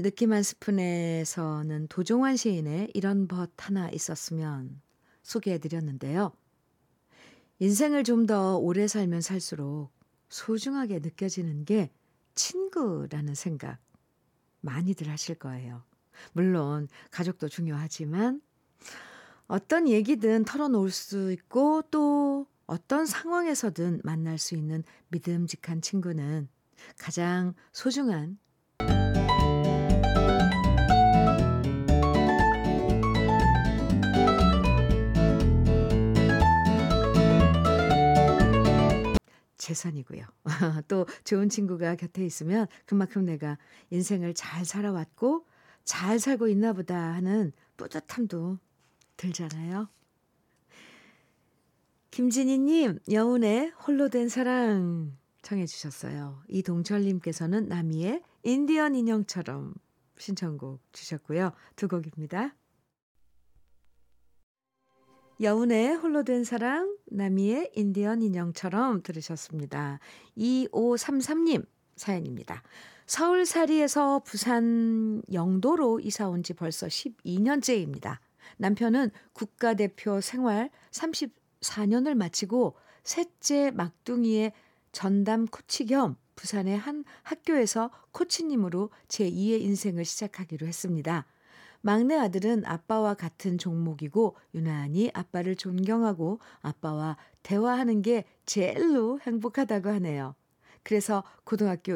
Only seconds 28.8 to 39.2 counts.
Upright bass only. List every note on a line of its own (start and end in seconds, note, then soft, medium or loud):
28.88 29.28 G1 medium
29.38 29.78 D2 loud
29.89 30.29 G1 medium
30.39 30.60 C#2 medium
30.64 30.85 B1 medium
30.89 31.29 A1 medium
31.39 31.78 E1 medium
31.89 32.29 D2 medium
32.39 32.79 A1 medium
32.88 33.28 A1 medium
33.39 33.61 B1 medium
33.64 33.86 A1 medium
33.89 34.29 G1 medium
34.39 34.61 C#2 medium
34.64 34.86 B1 medium
34.89 35.29 A1 medium
35.41 35.80 E1 medium
35.90 36.30 A1 medium
36.40 36.80 E2 loud
36.90 37.30 A1 medium
37.39 37.79 E2 medium
37.89 38.29 D2 medium
38.40 38.80 A1 loud
38.90 39.10 A1 medium
39.14 39.17 C#2 medium